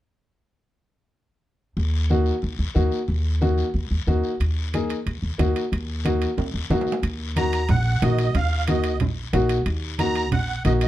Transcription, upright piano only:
2.10 A#3 D#4 F#4
2.75 A#3 D#4 F#4
3.41 A#3 D#4 F#4
4.07 A#3 D#4 F#4
4.74 A#3 D#4 G#4
5.38 A#3 D#4 F#4
6.05 A#3 D#4 F#4
6.70 A#3 D#4 F#4
7.36 A#3 D#4 F#4
8.02 A#3 D#4 F#4
8.68 A#3 D#4 F#4
9.33 A#3 D#4 F#4
9.99 A#3 D#4 F#4
10.65 A#3 D#4 F#4

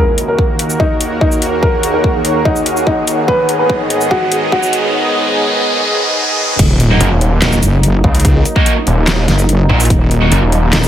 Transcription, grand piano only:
Already playing: A#4
0.28 A#4
0.80 D#4
1.21 D#4
1.62 A#4
1.94 A#4
2.45 D#4
2.87 D#4
3.28 B4
3.59 B4
4.11 F#4
4.52 F#4

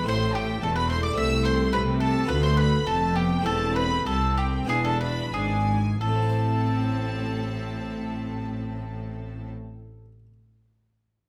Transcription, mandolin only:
0.08 C5
0.35 G4
0.63 A4
0.76 B4
0.90 C5
1.03 D5
1.17 E5
1.45 C5
1.73 B4
2.00 A4
2.29 B4
2.43 C5
2.57 B4
2.87 A4
3.16 G4
3.46 A4
3.76 B4
4.06 A4
4.38 G4
4.69 G#4
4.85 A4
5.01 B4
5.34 G#4
6.01 A4

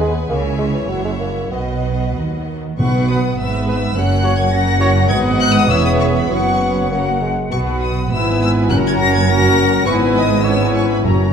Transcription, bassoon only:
0.00 G#3
0.30 A#3
0.59 G#3
0.73 E3
0.88 F#3
1.05 G#3
1.20 A#3
1.51 B3
2.79 B3
3.96 C#4
5.10 B3
6.91 A#3
7.21 G#3
7.51 B3
8.71 C#4
9.86 B3
10.44 B3
11.05 C#4

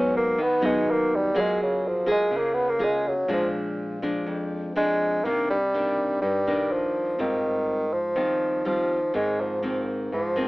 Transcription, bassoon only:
Already playing: C#4
0.17 A#3
0.42 B3
0.66 G#3
0.91 A#3
1.15 G3
1.39 G#3
1.62 C#3
1.88 F3
2.11 G#3
2.37 A#3
2.53 B3
2.69 A#3
2.84 G#3
3.08 F#3
3.33 F3
4.77 G#3
5.25 A#3
5.50 G3
6.22 G3
6.72 F3
7.21 D#3
7.93 F3
8.67 F3
9.15 G#3
9.40 F3
10.13 F3

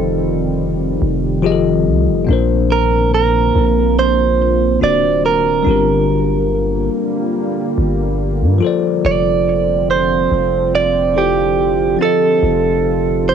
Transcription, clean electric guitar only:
Already playing: A4
2.72 A#4
3.14 A#4
3.99 C5
4.84 D5
5.26 A#4
9.06 D5
9.91 C5
10.75 D5
11.18 G4
12.02 A4
13.29 C5

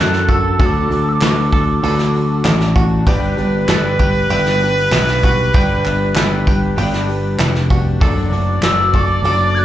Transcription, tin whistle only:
Already playing: F#6
0.29 E6
0.61 E6
0.66 D6
0.92 D6
1.09 E6
1.13 D6
1.26 C#6
1.30 D6
8.64 E6
8.94 D6
9.55 G#6
9.59 F#6

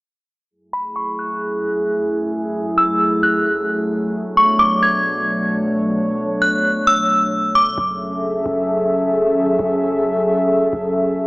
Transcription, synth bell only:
0.73 B5
0.96 C#6
1.19 F#6
2.78 E6
3.23 F#6
4.37 C#6
4.59 D6
4.83 G#6
6.42 F#6
6.87 E6
7.55 D6

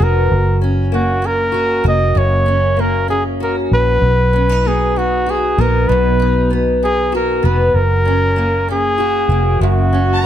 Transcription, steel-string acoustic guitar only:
Already playing: B2 D4 F#4
0.00 B3
0.61 C#4
0.92 A#3
1.22 C#4
1.52 F#4
1.84 A#3
2.15 F#2
2.46 C#4
2.77 A#3
3.08 C#4
3.40 F#4
4.33 C#4
4.49 D#4
4.65 B3
4.96 D#4
5.26 F#4
5.58 B3
5.89 B2
6.19 D#4
6.50 B3
6.83 D#4
7.12 F#4
7.43 B3
8.05 C#4
8.36 A#3
8.68 C#4
8.98 F#4
9.30 A#3
9.61 F#2
9.93 C#4
10.22 A#3

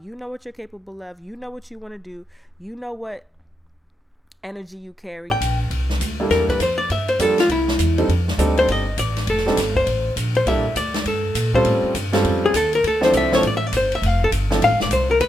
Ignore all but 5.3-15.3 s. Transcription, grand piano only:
6.20 G3 A#3 D4 E4 A4
7.20 G3 A#3 D4 F4 A4
7.98 G3 C4 D4 D#4 A4
8.39 G3 C4 D4 D#4 A4
9.46 G3 C4 D4 D#4 A4
10.47 G3 A#3 D4 E4 A4
11.54 G3 C4 C#4 F4 A4
12.12 G3 C4 C#4 F4 A4
13.01 F3 C4 D4 E4 A4
13.32 F3 C4 D4 E4 A4
14.51 F3 C4 D4 E4 A4

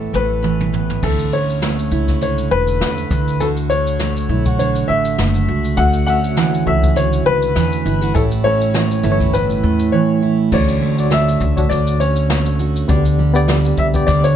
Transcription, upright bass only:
0.14 A1
1.03 D2
1.92 C#2
2.52 E1
2.81 E2
3.11 D2
4.29 B1
4.89 A1
5.19 F#1
5.48 C#2
5.78 D2
6.67 C#2
7.26 C#2
7.56 E2
7.86 G1
8.15 A1
9.04 G1
9.63 E2
10.52 D2
11.41 D2
11.71 D2
12.89 D2
13.78 D2
14.07 D2

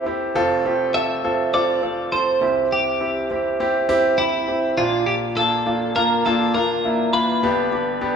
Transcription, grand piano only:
Already playing: C2 C3 C4 E4 G4 A4
0.06 C4 E4 G4
0.35 F1 F2 C4 F4 A4
0.65 C4 F4 G4
0.95 C4 F4 A4
1.24 C4 F4 A4
1.54 C4 F4 A4
1.82 C4 F4 A4
2.12 C4 F4 A4
2.41 C2 C3 C4 E4 G4
3.01 C4 E4 G4
3.31 C4 E4 G4
3.60 C4 E4 G4
3.89 C4 E4 G4
4.18 C4 E4 G4
4.48 C4 E4 G4
4.77 A#1 A#2 A#3 D4 F4
5.37 A#3 D4 F4
5.66 A#3 D4 F4
5.96 A#3 D4 F4
6.26 A#3 D4 F4
6.56 A#3 D4 F4
6.84 A#3 D4 E4
7.13 A#3 D4 F4
7.43 G1 G2 B3 D4 G4
7.72 B3 D4 G4
8.01 B3 D4 G4

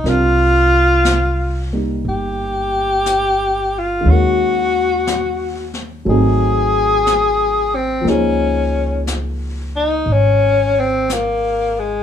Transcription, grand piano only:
0.04 G3 C4 D4 F4 A#4
1.73 G3 A#3 D#4 G4
4.01 D#3 G#3
4.06 C#4 F#4
4.12 A#4
6.05 F#3 A3 C4 D#4
6.10 G#4
8.01 F3 A#3
8.07 D#4 G#4
8.12 C5

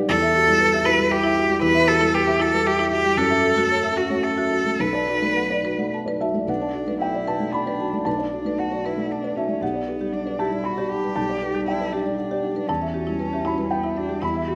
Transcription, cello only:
0.09 A4
0.85 B4
1.11 G4
1.63 B4
1.88 A4
2.15 G4
2.41 A4
2.67 G4
2.92 G4
3.17 A4
3.96 F#4
4.23 A4
4.80 B4
6.49 D4
7.01 E4
7.52 D4
8.05 D4
8.59 F#4
8.85 E4
9.11 D4
9.36 C#4
9.61 B3
10.13 D4
10.39 E4
10.65 F#4
10.90 G4
11.67 E4
11.92 D4
12.67 C#4
13.72 B3
13.97 D4
14.23 E4
14.48 F#4

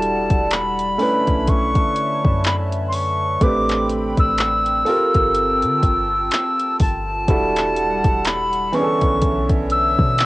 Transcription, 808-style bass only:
Already playing: E1
0.30 E1
1.28 B1
2.25 F#2
3.41 A1
4.18 A1
5.15 G1
5.63 D3
5.83 G1
6.80 G1
7.28 E1
8.05 E1
9.02 B1
9.22 B1
9.50 B1
9.99 B2

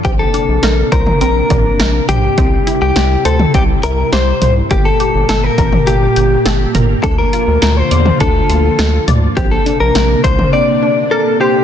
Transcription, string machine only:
0.05 C3 A#3 D4
2.38 G3 E4
4.71 A#2 A#3 G4
7.04 D3 F4
9.37 C3 A#3 D4

